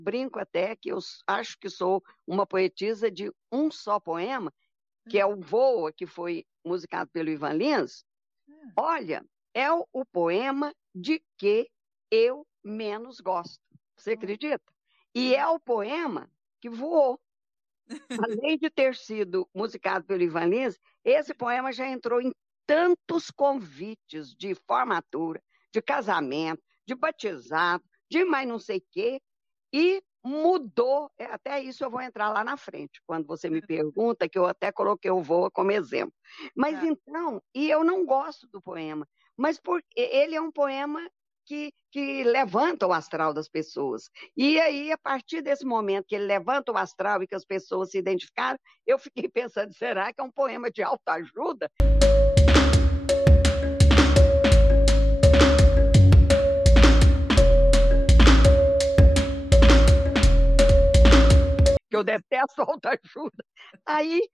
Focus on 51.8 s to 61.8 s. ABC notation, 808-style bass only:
X:1
M:4/4
L:1/16
Q:"Swing 16ths" 1/4=168
K:Alyd
V:1 name="808-style bass" clef=bass
G,,,4 z2 C,,4 z6 | C,, z4 z C,,4 z4 G,,,2- | G,,,4 z2 C,,4 G,,,4 F,,2 | A,,,2 z4 A,,,4 z4 E,,,2- |
E,,,4 z2 A,,,4 z6 | A,,,2 z4 A,,,4 z4 E,,,2- | E,,,4 z2 A,,,4 z6 |]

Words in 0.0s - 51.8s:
brinco até, que eu acho que sou uma poetisa de um só poema, que é o hum. Voa, que foi musicado pelo Ivan Lins. Hum. Olha, é o, o poema de que eu menos gosto. Você hum. acredita? E é o poema que voou. Além de ter sido musicado pelo Ivan Lins, esse poema já entrou em tantos convites de formatura, de casamento, de batizado, de mais não sei o quê, e mudou, é, até isso eu vou entrar lá na frente, quando você me pergunta, que eu até coloquei o Voa como exemplo. Mas é. então, e eu não gosto do poema, mas porque ele é um poema que, que levanta o astral das pessoas. E aí, a partir desse momento que ele levanta o astral e que as pessoas se identificaram, eu fiquei pensando, será que é um poema de autoajuda?